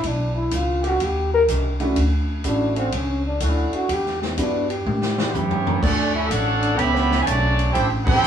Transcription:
0.03 0.50 B1 medium
0.03 0.35 D4 loud
0.03 kick soft
0.03 ride medium
0.36 0.57 E4 loud
0.51 0.98 C#2 medium
0.51 0.85 F4 loud
0.51 kick soft
0.51 hi-hat pedal medium
0.51 ride medium
0.82 0.94 D#3 medium
0.82 0.94 A3 medium
0.82 0.94 C#4 medium
0.82 0.93 G4 loud
0.82 ride soft
0.86 1.05 F#4 loud
1.00 1.46 D#2 medium
1.00 kick soft
1.00 ride medium
1.04 1.33 G4 loud
1.34 1.43 A#4 loud
1.48 1.95 C2 medium
1.48 1.70 D#3 medium
1.48 1.70 A3 medium
1.48 1.70 C#4 medium
1.48 1.70 G4 medium
1.48 kick soft
1.48 hi-hat pedal medium
1.48 ride medium
1.80 1.94 A3 medium
1.80 1.94 C#4 medium
1.80 1.95 D4 medium
1.80 1.95 E4 medium
1.80 1.95 F#4 medium
1.80 ride soft
1.96 2.43 D2 medium
1.96 kick soft
1.96 ride medium
2.44 2.91 A1 medium
2.44 2.73 A3 medium
2.44 2.73 C#4 medium
2.44 2.73 D4 medium
2.44 2.80 D4 loud
2.44 2.73 E4 medium
2.44 2.73 F#4 medium
2.44 kick soft
2.44 hi-hat pedal medium
2.44 ride medium
2.76 2.87 D3 medium
2.76 2.87 A3 medium
2.76 2.98 C4 loud
2.76 2.87 C#4 medium
2.76 2.87 F#4 medium
2.76 ride soft
2.92 3.39 C#2 medium
2.92 kick soft
2.92 ride medium
2.97 3.26 C#4 medium
3.27 3.46 D4 loud
3.40 3.70 D2 loud
3.40 3.89 D3 loud
3.40 3.89 A3 medium
3.40 3.89 C#4 medium
3.40 3.89 F#4 loud
3.40 kick soft
3.40 hi-hat pedal medium
3.40 ride medium
3.44 3.74 E4 medium
3.73 3.93 F#4 loud
3.73 ride soft
3.89 4.36 E2 medium
3.89 4.22 G4 loud
3.89 kick soft
3.89 ride medium
4.06 snare soft
4.22 4.39 B3 medium
4.22 snare medium
4.37 4.84 G2 medium
4.37 4.66 G3 medium
4.37 4.66 B3 medium
4.37 4.66 D4 medium
4.37 4.69 D4 medium
4.37 4.66 E4 medium
4.37 4.66 F#4 medium
4.37 kick soft
4.37 hi-hat pedal medium
4.37 ride medium
4.70 5.70 G4 loud
4.70 ride medium
4.85 5.32 A2 medium
4.85 high tom medium
5.02 snare medium
5.16 5.28 C#3 medium
5.16 5.28 G3 medium
5.16 5.28 B3 medium
5.16 5.28 F#4 loud
5.16 snare medium
5.30 5.80 F#2 medium
5.30 5.82 E3 medium
5.30 5.82 C#4 medium
5.30 5.82 G4 medium
5.30 5.34 C5 medium
5.35 5.83 B3 medium
5.35 5.83 E4 medium
5.35 5.82 G4 medium
5.35 5.83 C#5 loud
5.35 floor tom medium
5.35 hi-hat pedal medium
5.51 floor tom medium
5.67 floor tom medium
5.81 6.29 D2 loud
5.81 6.13 F#3 medium
5.81 7.17 A3 loud
5.81 6.14 A3 medium
5.81 6.13 C#4 medium
5.81 7.16 D4 loud
5.81 6.14 D4 loud
5.81 6.14 F#4 medium
5.81 7.16 A4 loud
5.81 7.17 C#5 loud
5.81 6.14 D5 loud
5.81 kick medium
5.81 crash loud
6.13 6.25 C#4 medium
6.13 6.24 E4 medium
6.13 6.25 F#4 medium
6.13 6.25 A4 medium
6.13 6.25 E5 loud
6.28 6.77 A1 loud
6.28 6.78 A3 medium
6.28 6.77 D4 medium
6.28 6.78 F#4 medium
6.28 6.31 E5 medium
6.28 kick soft
6.28 hi-hat pedal medium
6.28 ride medium
6.32 6.79 D4 medium
6.32 6.79 A4 medium
6.32 6.77 C#5 loud
6.32 6.79 F#5 loud
6.63 ride medium
6.75 7.25 C#2 loud
6.75 7.20 B3 loud
6.75 7.22 G4 loud
6.75 7.22 C#5 loud
6.75 7.22 E5 loud
6.75 7.22 B5 loud
6.75 kick soft
6.75 ride medium
6.95 snare soft
7.11 snare medium
7.22 7.74 C#3 medium
7.22 7.74 F#3 medium
7.22 7.74 A3 medium
7.22 7.26 G#5 medium
7.26 7.73 B1 medium
7.26 7.74 F#4 loud
7.26 7.74 C#5 loud
7.26 7.75 D5 loud
7.26 7.75 A5 loud
7.26 kick soft
7.26 hi-hat pedal medium
7.26 ride medium
7.59 ride medium
7.72 8.21 A1 loud
7.72 7.87 C4 loud
7.72 7.87 E4 medium
7.72 7.88 E4 medium
7.72 7.87 G4 loud
7.72 7.88 A4 medium
7.72 7.88 C5 medium
7.72 7.88 G5 loud
7.72 kick soft
7.72 ride medium
8.04 8.17 E3 medium
8.04 8.18 A3 medium
8.04 8.26 C4 medium
8.04 8.17 C4 medium
8.04 8.26 E4 medium
8.04 8.26 E4 loud
8.04 8.26 G4 loud
8.04 8.18 G4 loud
8.04 8.26 A4 loud
8.04 8.26 C5 loud
8.04 8.26 G5 loud
8.04 kick loud
8.04 crash loud
8.22 8.26 C2 loud

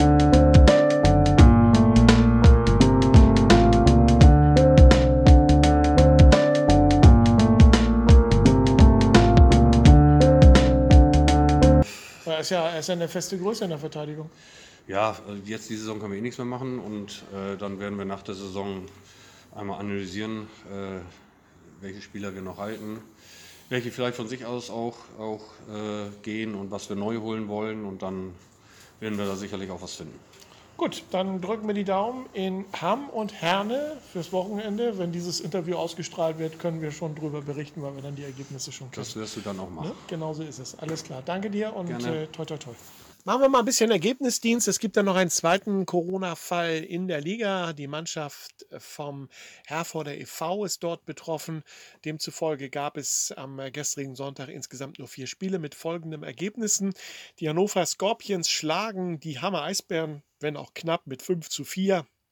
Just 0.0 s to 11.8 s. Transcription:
0.00 0.29 D2 medium
0.00 1.03 D3 medium
0.00 0.31 C4 medium
0.20 closed hi-hat soft
0.32 0.65 D2 loud
0.32 1.38 C4 medium
0.32 closed hi-hat medium
0.54 kick loud
0.54 closed hi-hat medium
0.68 1.38 D5 medium
0.68 snare loud
0.68 closed hi-hat loud
0.90 closed hi-hat soft
1.03 1.36 F#1 loud
1.03 1.38 D3 medium
1.03 closed hi-hat medium
1.26 closed hi-hat medium
1.38 1.92 G1 loud
1.38 2.79 A#2 loud
1.38 kick loud
1.38 closed hi-hat loud
1.73 3.14 A3 medium
1.73 closed hi-hat medium
1.96 2.62 A#1 medium
1.96 closed hi-hat medium
2.09 snare loud
2.09 closed hi-hat loud
2.42 3.84 A#3 medium
2.42 kick loud
2.42 closed hi-hat medium
2.67 3.11 G1 medium
2.67 closed hi-hat medium
2.80 4.21 C3 medium
2.80 closed hi-hat medium
3.02 closed hi-hat soft
3.14 3.47 G1 medium
3.14 4.21 A3 medium
3.14 kick medium
3.14 snare soft
3.14 closed hi-hat medium
3.37 closed hi-hat medium
3.50 3.83 A1 loud
3.50 4.20 F4 medium
3.50 snare loud
3.50 closed hi-hat loud
3.73 closed hi-hat soft
3.86 4.18 C#2 medium
3.86 4.21 A#2 medium
3.86 closed hi-hat medium
4.08 closed hi-hat medium
4.21 4.74 D2 loud
4.21 5.24 D3 medium
4.21 kick loud
4.21 closed hi-hat loud
4.56 5.96 C4 medium
4.56 closed hi-hat medium
4.78 5.44 C2 medium
4.78 kick loud
4.78 closed hi-hat medium
4.91 snare loud
4.91 closed hi-hat loud
5.25 5.61 D3 medium
5.25 kick loud
5.25 closed hi-hat medium
5.49 5.93 D2 medium
5.49 closed hi-hat medium
5.63 6.66 D3 medium
5.63 closed hi-hat medium
5.84 closed hi-hat soft
5.97 6.30 D2 loud
5.97 7.03 C4 medium
5.97 closed hi-hat medium
6.19 kick loud
6.19 closed hi-hat medium
6.32 7.03 D5 medium
6.32 snare loud
6.32 closed hi-hat loud
6.55 closed hi-hat soft
6.68 7.00 F#1 loud
6.68 7.03 D3 medium
6.68 closed hi-hat medium
6.91 closed hi-hat medium
7.02 7.56 G1 loud
7.02 8.44 A#2 medium
7.02 kick loud
7.02 closed hi-hat loud
7.26 closed hi-hat soft
7.38 8.79 A3 medium
7.38 closed hi-hat medium
7.60 8.27 A#1 medium
7.60 kick loud
7.60 closed hi-hat medium
7.73 snare loud
7.73 closed hi-hat loud
8.07 9.49 A#3 medium
8.07 kick loud
8.07 closed hi-hat medium
8.31 8.76 G1 medium
8.31 closed hi-hat medium
8.45 9.86 C3 medium
8.45 closed hi-hat medium
8.67 closed hi-hat soft
8.79 9.12 G1 medium
8.79 9.86 A3 medium
8.79 kick medium
8.79 closed hi-hat medium
9.01 closed hi-hat medium
9.14 9.47 A1 loud
9.14 9.85 F4 medium
9.14 snare loud
9.14 closed hi-hat loud
9.37 kick medium
9.50 9.83 C#2 medium
9.50 9.85 A#2 medium
9.50 closed hi-hat medium
9.73 closed hi-hat medium
9.85 10.39 D2 loud
9.85 10.88 D3 medium
9.85 kick loud
9.85 closed hi-hat loud
10.20 11.60 C4 medium
10.20 closed hi-hat medium
10.42 11.09 C2 medium
10.42 kick loud
10.42 closed hi-hat medium
10.55 snare loud
10.55 closed hi-hat loud
10.90 11.26 D3 medium
10.90 kick loud
10.90 closed hi-hat medium
11.13 11.58 D2 medium
11.13 closed hi-hat medium
11.28 11.83 D3 medium
11.28 closed hi-hat loud
11.49 closed hi-hat soft
11.62 11.83 D2 loud
11.62 11.83 C4 medium
11.62 closed hi-hat medium

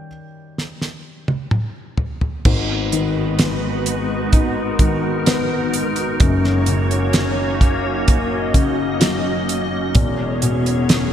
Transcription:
0.00 2.47 D#3 soft
0.00 2.48 G3 soft
0.00 2.48 C#4 soft
0.00 1.48 G5 medium
0.58 snare soft
0.82 snare soft
1.28 high tom medium
1.51 mid tom medium
1.98 floor tom medium
2.21 floor tom medium
2.45 6.17 G#1 medium
2.45 6.17 G#2 medium
2.45 6.17 G#3 medium
2.45 6.17 B3 medium
2.45 9.92 D#4 medium
2.45 6.17 F#4 medium
2.45 4.31 B4 medium
2.45 kick loud
2.45 crash medium
2.92 4.76 D#3 soft
2.92 closed hi-hat medium
3.39 snare loud
3.39 closed hi-hat medium
3.86 closed hi-hat medium
4.33 6.17 D#4 medium
4.33 6.19 A#4 medium
4.33 kick medium
4.33 closed hi-hat medium
4.79 6.17 D#3 soft
4.79 kick medium
4.79 closed hi-hat medium
5.26 6.18 B3 medium
5.26 snare medium
5.26 closed hi-hat medium
5.74 closed hi-hat medium
5.96 closed hi-hat soft
6.20 9.92 F#1 medium
6.20 9.92 F#2 medium
6.20 9.92 A#3 medium
6.20 11.12 C#4 medium
6.20 9.92 F#4 medium
6.20 8.06 C#5 medium
6.20 kick loud
6.20 closed hi-hat medium
6.44 snare soft
6.66 8.51 C#3 soft
6.66 closed hi-hat medium
6.91 closed hi-hat soft
7.13 snare loud
7.13 closed hi-hat medium
7.61 kick medium
7.61 closed hi-hat medium
8.07 9.91 A#3 medium
8.07 9.94 D#5 medium
8.07 kick medium
8.07 closed hi-hat medium
8.54 9.91 C#3 medium
8.54 kick medium
8.54 closed hi-hat medium
9.00 9.92 F#3 medium
9.00 snare loud
9.00 closed hi-hat medium
9.49 closed hi-hat medium
9.95 11.12 E1 medium
9.95 11.12 E2 medium
9.95 11.12 B3 medium
9.95 11.12 E4 medium
9.95 11.12 G#4 medium
9.95 11.12 C#5 medium
9.95 kick loud
9.95 closed hi-hat loud
10.42 11.12 B2 medium
10.42 closed hi-hat medium
10.66 closed hi-hat soft
10.89 snare loud
10.89 closed hi-hat medium

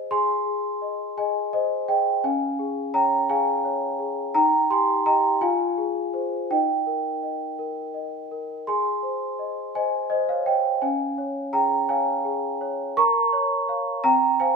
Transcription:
0.00 0.11 G#4 soft
0.00 0.12 C5 soft
0.00 0.12 D#5 soft
0.11 0.45 G#4 medium
0.11 1.14 G#5 medium
0.11 1.17 C6 medium
0.46 1.03 G#4 soft
0.82 1.17 D#5 soft
1.17 1.74 G#4 soft
1.17 1.51 D#5 medium
1.17 1.53 G#5 medium
1.53 1.86 C5 medium
1.53 1.88 D#5 medium
1.88 2.23 G#4 soft
1.88 2.21 D#5 medium
1.88 2.23 G5 medium
2.24 4.31 C#4 medium
2.24 2.90 F5 medium
2.24 2.94 G#5 medium
2.59 3.15 G#4 soft
2.94 3.50 C#5 medium
2.94 3.27 G5 medium
2.94 3.29 A#5 medium
3.30 3.85 G#4 medium
3.30 4.31 F5 medium
3.30 4.35 G#5 loud
3.64 4.21 C#5 medium
3.99 4.34 G#4 soft
4.35 5.38 D#4 medium
4.35 4.68 G5 medium
4.35 4.70 A#5 loud
4.70 5.05 G4 soft
4.70 5.04 G#5 medium
4.70 5.06 C6 loud
5.06 5.38 G4 soft
5.06 5.38 D#5 medium
5.06 5.40 G5 medium
5.06 5.42 A#5 medium
5.41 6.46 F4 medium
5.41 6.46 F5 medium
5.41 6.50 G#5 medium
5.78 6.12 G#4 medium
6.13 6.46 G#4 soft
6.13 6.46 C5 soft
6.51 8.64 D#4 medium
6.51 7.21 D#5 medium
6.51 8.32 G5 medium
6.87 7.45 A#4 soft
7.23 7.81 D#5 soft
7.59 8.17 A#4 soft
7.94 8.53 D#5 soft
8.31 8.68 A#4 soft
8.67 10.78 G#4 medium
8.67 9.72 G#5 medium
8.67 9.75 C6 medium
9.03 9.60 C5 soft
9.39 9.75 D#5 soft
9.75 10.10 C5 soft
9.75 10.09 D#5 medium
9.75 10.11 G#5 medium
10.10 10.28 C5 medium
10.10 10.28 D#5 medium
10.29 10.46 C#5 medium
10.29 10.47 F5 medium
10.46 10.82 C5 soft
10.46 10.80 D#5 medium
10.46 10.82 G5 medium
10.82 12.93 C#4 medium
10.82 11.50 F5 medium
10.82 11.53 G#5 medium
11.18 11.75 C#5 soft
11.53 12.10 G#4 soft
11.53 11.87 G5 medium
11.53 11.89 A#5 medium
11.89 12.46 C#5 medium
11.89 12.93 F5 medium
11.89 12.97 G#5 medium
12.25 12.82 G#4 medium
12.61 12.97 C#5 medium
12.97 14.00 A#4 medium
12.97 14.00 A#5 medium
12.97 14.03 C#6 loud
13.33 13.67 C#5 medium
13.68 14.00 C#5 medium
13.68 14.00 F5 medium
14.04 14.55 C4 medium
14.04 14.38 G5 medium
14.04 14.39 A#5 loud
14.40 14.55 C5 medium
14.40 14.55 F5 medium
14.40 14.55 G#5 loud

